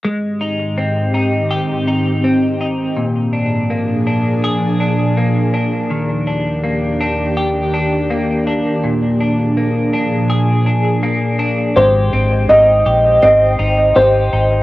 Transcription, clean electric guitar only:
\new Staff \with { instrumentName = "Clean electric guitar" } { \time 4/4 \key aes \lydian \tempo 4 = 82 aes8 ees'8 c'8 ees'8 g'8 ees'8 c'8 ees'8 | bes,8 d'8 bes8 d'8 aes'8 d'8 bes8 d'8 | ees8 d'8 bes8 d'8 g'8 d'8 bes8 d'8 | bes,8 d'8 bes8 d'8 aes'8 d'8 bes8 d'8 |
<aes g'>8 c'8 ees'8 g'8 c'8 ees'8 g'8 ees'8 | }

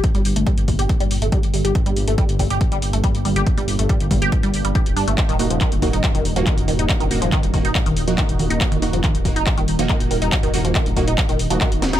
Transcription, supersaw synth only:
\new Staff \with { instrumentName = "Supersaw synth" } { \time 4/4 \key ees \lydian \tempo 4 = 140 r1 | r1 | r1 | r8 <bes ees' ges'>8 r8 <bes ees' ges'>16 r4 <bes ees' ges'>4~ <bes ees' ges'>16~ |
<bes ees' ges'>8 <bes ees' ges'>8 r8 <bes ees' ges'>16 r4 <bes ees' ges'>4~ <bes ees' ges'>16~ | <bes ees' ges'>8 <bes ees' ges'>8 r8 <bes ees' ges'>16 r4 <bes ees' ges'>4~ <bes ees' ges'>16~ | <bes ees' ges'>8 <bes ees' ges'>8 r8 <bes ees' ges'>16 r4 <bes ees' ges'>4~ <bes ees' ges'>16 | }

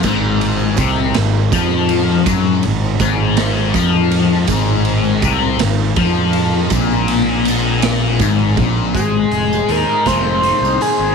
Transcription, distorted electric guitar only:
\new Staff \with { instrumentName = "Distorted electric guitar" } { \clef bass \time 6/8 \key aes \major \tempo 4. = 54 aes,4 c8 aes,8 f4 | ges8 aes,8 aes,4 f4 | aes,4 c8 aes,8 f4 | bes,2 aes,8 bes,8 |
aes8 aes'8 ees'8 c'8 ees'8 aes'8 | }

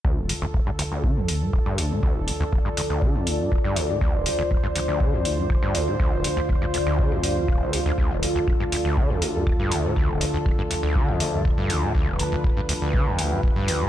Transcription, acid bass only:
\new Staff \with { instrumentName = "Acid bass" } { \clef bass \time 4/4 \key c \lydian \tempo 4 = 121 d,16 d,,16 d,16 d,16 d,,16 g,16 d,16 d,16 d16 f,16 d,16 g,16 d,,16 g,16 d,16 a,16 | d,16 d,,16 d,16 d,16 d,,16 g,16 d,16 d,16 d16 f,16 d,16 g,16 d,,16 g,16 d,16 a,16 | d,16 d,,16 d,16 d,16 d,,16 g,16 d,16 d,16 d16 f,16 d,16 g,16 d,,16 g,16 d,16 a,16 | d,16 d,,16 d,16 d,16 d,,16 g,16 d,16 d,16 d16 f,16 g,16 e,16 d,,16 d,16 c,16 d,16 |
d,16 d,,16 d,16 d,16 d,,16 g,16 d,16 d,16 d16 f,16 d,16 g,16 d,,16 g,16 d,16 a,16 | d,16 d,,16 d,16 d,16 d,,16 g,16 d,16 d,16 d16 f,16 d,16 g,16 d,,16 g,16 d,16 a,16 | d,16 d,,16 d,16 d,16 d,,16 g,16 d,16 d,16 d16 f,16 d,16 g,16 d,,16 g,16 d,16 a,16 | }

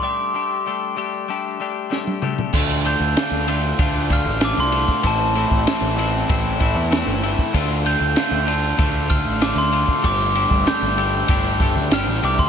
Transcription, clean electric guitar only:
\new Staff \with { instrumentName = "Clean electric guitar" } { \time 4/4 \key d \minor \tempo 4 = 96 <g a d' g'>8 <g a d' g'>8 <g a d' g'>8 <g a d' g'>8 <g a d' g'>8 <g a d' g'>8 <g a d' g'>8 <g a d' g'>8 | <d a d' f'>8 <d a d' f'>8 <d a d' f'>8 <d a d' f'>8 <d a d' f'>8 <d a d' f'>8 <d a d' f'>8 <d a d' f'>8 | <a, e a c' e'>8 <a, e a c' e'>8 <a, e a c' e'>8 <a, e a c' e'>8 <a, e a c' e'>8 <a, e a c' e'>8 <a, e a c' e'>8 <a, e a c' e'>8 | <d a d' f'>8 <d a d' f'>8 <d a d' f'>8 <d a d' f'>8 <d a d' f'>8 <d a d' f'>8 <d a d' f'>8 <d a d' f'>8 |
<g a d' g'>8 <g a d' g'>8 <g a d' g'>8 <g a d' g'>8 <g a d' g'>8 <g a d' g'>8 <g a d' g'>8 <g a d' g'>8 | }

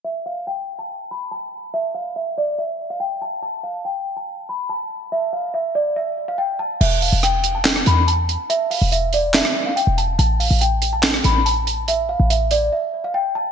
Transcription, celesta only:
\new Staff \with { instrumentName = "Celesta" } { \time 4/4 \key e \phrygian \tempo 4 = 142 e''8 f''8 g''8. a''8. b''8 a''4 | e''8 f''8 e''8 d''8 e''8. f''16 g''8 a''8 | a''8 f''8 g''8. a''8. b''8 a''4 | e''8 f''8 e''8 d''8 e''8. f''16 g''8 a''8 |
e''8 f''8 g''8. a''8. b''8 a''4 | e''8 f''8 e''8 d''8 e''8. f''16 g''8 a''8 | a''8 f''8 g''8. a''8. b''8 a''4 | e''8 f''8 e''8 d''8 e''8. f''16 g''8 a''8 | }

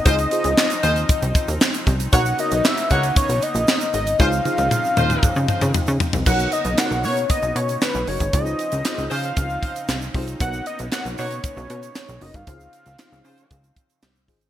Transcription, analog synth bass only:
\new Staff \with { instrumentName = "Analog synth bass" } { \clef bass \time 4/4 \key cis \dorian \tempo 4 = 116 cis,8 r16 cis,16 r8 dis,8 r16 bis,,16 r16 dis,16 r8 bis,,8 | b,,8 r16 b,,16 r8 cis,8 r16 b,,16 r16 ais,,16 r8 gis,,8 | cis,8 r16 cis,16 r8 dis,8 r16 cis16 r16 cis16 r16 cis16 r16 bis,,16 | b,,8 r16 b,,16 r16 b,,16 b,8 r16 b,,16 b,8 r16 b,,16 fis,,16 gis,,16 |
cis,8 r16 cis,16 r16 cis,16 cis8 cis,8 r8 bis,,8 bis,,8 | b,,8 r16 b,,16 r16 b,,16 b,8 r16 b,,16 b,8 r16 b,,16 fis,,16 gis,,16 | cis,8 r16 cis,16 r16 cis,16 cis8 cis,8 r8 bis,,8 gis,,8 | }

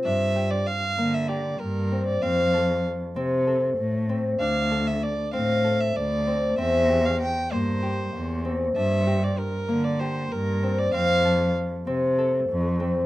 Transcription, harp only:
\new Staff \with { instrumentName = "Harp" } { \time 7/8 \key g \dorian \tempo 4 = 96 d'8 g'4 bes8 g'4 c'8 | c'8 a'4 c'8 a'4 c'8 | d'8 a'4 c'8 a'4 c'8 | c'8 g'4 bes8 g'4 c'8 |
d'8 g'4 bes8 g'4 c'8 | c'8 a'4 c'8 a'4 c'8 | }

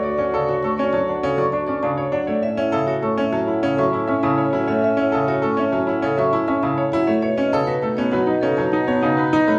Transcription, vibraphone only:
\new Staff \with { instrumentName = "Vibraphone" } { \time 4/4 \key a \mixolydian \tempo 4 = 100 d''16 fis''16 d''16 cis''16 cis'''16 d''16 a''16 fis''16 a'16 cis'''16 a''16 cis'''16 a''16 cis''16 fis''16 d''16 | e''16 fis''16 e''16 cis''16 cis'''16 e''16 a''16 fis''16 a'16 cis'''16 a''16 cis'''16 a''16 cis''16 fis''16 e''16 | e''16 fis''16 e''16 cis''16 cis'''16 e''16 a''16 fis''16 a'16 cis'''16 a''16 cis'''16 a''16 cis''16 fis''16 e''16 | cis''16 dis''16 cis''16 b'16 a''16 cis''16 fis''16 dis''16 a'16 a''16 fis''16 a''16 fis''16 b'16 dis''16 cis''16 | }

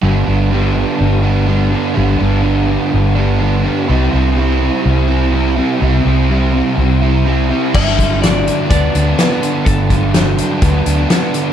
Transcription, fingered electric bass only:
\new Staff \with { instrumentName = "Fingered electric bass" } { \clef bass \time 4/4 \key g \major \tempo 4 = 125 g,,8 g,,4. g,,2 | g,,8 g,,4. g,,2 | c,8 c,4. c,2 | c,8 c,4. c,2 |
g,,2 d,8 d,8 r4 | g,,2 d,8 d,8 r4 | }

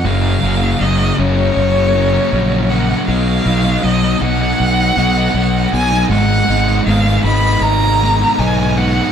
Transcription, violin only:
\new Staff \with { instrumentName = "Violin" } { \time 4/4 \key fis \major \tempo 4 = 79 eis''4 dis''8 cis''2 fis''8 | eis''4 dis''8 fis''2 gis''8 | fis''4 eis''8 b''8 ais''4 gis''8 fis''8 | }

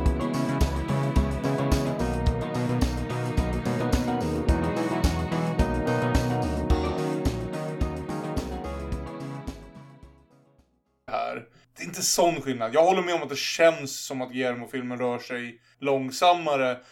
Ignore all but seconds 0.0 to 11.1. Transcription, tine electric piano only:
<<
  \new Staff \with { instrumentName = "Tine electric piano" } { \time 4/4 \key cis \dorian \tempo 4 = 108 r1 | r2 r8 cis''16 <dis' b'>8 <cis' ais'>16 <b gis'>16 <ais fis'>16~ | <ais fis'>16 r2. r8. | r1 |
r1 | }
  \new Staff \with { instrumentName = "Tine electric piano" } { \clef bass \time 4/4 \key cis \dorian <cis e gis b e'>4~ <cis e gis b e'>16 r4 r16 <cis e gis b e'>4 <b, dis fis ais dis'>8~ | <b, dis fis ais dis'>4~ <b, dis fis ais dis'>16 r2 r8. | <b, e fis gis dis'>4.~ <b, e fis gis dis'>16 r16 <b, dis fis ais dis'>8 <b, dis fis ais dis'>4. | <dis fis ais cis' fis'>4.~ <dis fis ais cis' fis'>16 r8. <dis fis ais cis' gis'>4 <e gis b cis' gis'>8~ |
<e gis b cis' gis'>4~ <e gis b cis' gis'>16 r4 r16 <e gis b cis' gis'>4 <e gis b cis' gis'>8 | }
>>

